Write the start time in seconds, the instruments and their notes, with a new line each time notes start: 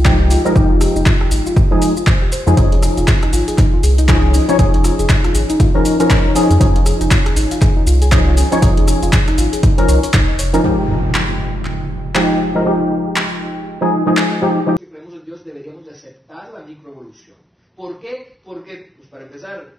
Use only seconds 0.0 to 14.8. Already playing: analog synth bass C2
0.05 synth stab F3 G#3 D#4 G4, synth arpeggio sound G4, kick, clap, shaker
0.20 synth arpeggio sound D#4
0.30 synth arpeggio sound F4, open hi-hat, shaker
0.45 synth stab F3 G#3 D#4 A#4, synth arpeggio sound G4, shaker
0.55 analog synth bass F1, synth stab F3 D#4 G4, synth arpeggio sound D#4, kick, shaker
0.71 synth arpeggio sound F4
0.81 synth arpeggio sound G4, cross-stick, open hi-hat, shaker
0.96 analog synth bass F1, synth arpeggio sound D#4, shaker
1.06 synth arpeggio sound F4, kick, clap, shaker
1.21 synth arpeggio sound G4, cross-stick
1.31 analog synth bass G#1, synth arpeggio sound D#4, open hi-hat, shaker
1.46 synth arpeggio sound F4, shaker
1.56 synth arpeggio sound G4, kick, shaker
1.71 synth stab F3 G#3 D#4 G#4, synth arpeggio sound D#4
1.82 synth arpeggio sound D#4, open hi-hat, shaker
1.97 synth arpeggio sound F4, shaker
2.07 synth arpeggio sound C5, kick, clap, shaker
2.22 synth arpeggio sound G4
2.32 synth arpeggio sound C5, open hi-hat, shaker
2.47 analog synth bass F2, synth stab F3 G#3 D#4 G#4, synth arpeggio sound D#5, shaker
2.56 analog synth bass F1, synth stab F3 C#4 D#4 G#4, synth arpeggio sound F4, kick, closed hi-hat, shaker
2.72 synth arpeggio sound G#4, closed hi-hat
2.83 synth arpeggio sound D#4, cross-stick, open hi-hat, shaker
2.97 analog synth bass F1, synth arpeggio sound F4, closed hi-hat, shaker
3.08 synth arpeggio sound G#4, kick, clap, closed hi-hat, shaker
3.23 synth arpeggio sound D#4, cross-stick, closed hi-hat
3.33 analog synth bass G#1, synth arpeggio sound F4, open hi-hat, shaker
3.48 synth arpeggio sound G#4, closed hi-hat, shaker
3.58 synth arpeggio sound D#4, kick, clap, closed hi-hat, shaker
3.73 synth arpeggio sound F4
3.83 analog synth bass C2, synth arpeggio sound G#4, open hi-hat, shaker
3.98 synth arpeggio sound D#4, closed hi-hat, shaker
4.08 synth stab F3 C#4 D#4 G#4, synth arpeggio sound F4, kick, clap, closed hi-hat, shaker
4.24 synth arpeggio sound G#4
4.34 synth arpeggio sound D#4, open hi-hat, shaker
4.48 synth stab F3 C#4 D#4 C#5, synth arpeggio sound F4, closed hi-hat, shaker
4.58 analog synth bass F1, synth stab F3 C#4 D#4 G#4, synth arpeggio sound G#4, kick, closed hi-hat, shaker
4.74 synth arpeggio sound D#4, closed hi-hat
4.84 synth arpeggio sound F4, cross-stick, open hi-hat, shaker
4.99 analog synth bass F1, synth arpeggio sound G#4, closed hi-hat, shaker
5.09 synth arpeggio sound D#4, kick, clap, closed hi-hat, shaker
5.24 synth arpeggio sound F4, cross-stick, closed hi-hat
5.35 analog synth bass G#1, synth arpeggio sound G#4, open hi-hat, shaker
5.50 synth arpeggio sound D#4, closed hi-hat, shaker
5.60 synth arpeggio sound F4, kick, closed hi-hat, shaker
5.74 synth stab F3 C#4 D#4 A#4, synth arpeggio sound G#4
5.85 synth arpeggio sound D#4, open hi-hat, shaker
6.00 synth stab F3 C#4 D#4 A#4, synth arpeggio sound F4, closed hi-hat, shaker
6.10 synth arpeggio sound G#4, kick, clap, closed hi-hat, shaker
6.25 synth arpeggio sound D#4
6.35 synth stab F3 C#4 D#4 G#4, synth arpeggio sound F4, open hi-hat, shaker
6.50 analog synth bass F2, synth arpeggio sound G#4, closed hi-hat, shaker
6.60 analog synth bass F1, synth stab F3 C#4 D#4 G#4, synth arpeggio sound D#4, kick, closed hi-hat, shaker
6.76 synth arpeggio sound F4, closed hi-hat
6.86 synth arpeggio sound G#4, cross-stick, open hi-hat, shaker
7.01 analog synth bass F1, synth arpeggio sound D#4, closed hi-hat, shaker
7.11 synth arpeggio sound F4, kick, clap, closed hi-hat, shaker
7.26 synth arpeggio sound G#4, cross-stick, closed hi-hat
7.36 analog synth bass G#1, synth arpeggio sound D#4, open hi-hat, shaker
7.51 synth arpeggio sound F4, closed hi-hat, shaker
7.62 synth arpeggio sound G#4, kick, clap, closed hi-hat, shaker
7.76 synth arpeggio sound D#4
7.87 analog synth bass C2, synth arpeggio sound F4, open hi-hat, shaker
8.02 synth arpeggio sound G#4, closed hi-hat, shaker
8.11 synth stab F3 C#4 D#4 G#4, synth arpeggio sound D#4, kick, clap, closed hi-hat, shaker
8.27 synth arpeggio sound F4
8.37 synth arpeggio sound G#4, open hi-hat, shaker
8.52 synth stab F3 C#4 D#4 C#5, synth arpeggio sound D#4, closed hi-hat, shaker
8.61 analog synth bass F1, synth stab F3 C#4 D#4 G#4, synth arpeggio sound F4, kick, closed hi-hat, shaker
8.77 synth arpeggio sound G#4, closed hi-hat
8.88 synth arpeggio sound D#4, cross-stick, open hi-hat, shaker
9.03 analog synth bass F1, synth arpeggio sound F4, closed hi-hat, shaker
9.13 synth arpeggio sound G#4, kick, clap, closed hi-hat, shaker
9.28 synth arpeggio sound D#4, cross-stick, closed hi-hat
9.38 analog synth bass G#1, synth arpeggio sound F4, open hi-hat, shaker
9.53 synth arpeggio sound G#4, closed hi-hat, shaker
9.63 synth arpeggio sound D#4, kick, closed hi-hat, shaker
9.78 synth stab F3 C#4 D#4 A#4, synth arpeggio sound F4, closed hi-hat
9.88 analog synth bass C2, synth arpeggio sound C#5, open hi-hat, shaker
10.03 synth arpeggio sound C#5, closed hi-hat, shaker
10.14 analog synth bass C2, synth arpeggio sound D#4, kick, clap, closed hi-hat, shaker
10.29 analog synth bass F1, synth arpeggio sound D#5
10.39 synth arpeggio sound C#5, open hi-hat, shaker
10.53 synth stab F3 C#4 D#4 A#4, synth arpeggio sound D#4, closed hi-hat, shaker
10.63 synth stab F3 G#3 D#4 G4, impact
11.14 clap
11.65 clap
12.15 synth stab F3 G#3 D#4 G4, clap
12.55 synth stab F3 G#3 D#4 A#4
12.65 synth stab F3 G#3 D#4 G4
13.16 clap
13.81 synth stab F3 G#3 D#4 G#4
14.06 synth stab F3 G#3 D#4 G#4
14.17 clap
14.42 synth stab F3 G#3 D#4 G4
14.66 synth stab F3 G#3 D#4 G4, synth arpeggio sound G4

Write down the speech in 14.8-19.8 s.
que creemos en Dios, deberíamos de aceptar la microevolución. ¿Por qué? Porque, pues para empezar,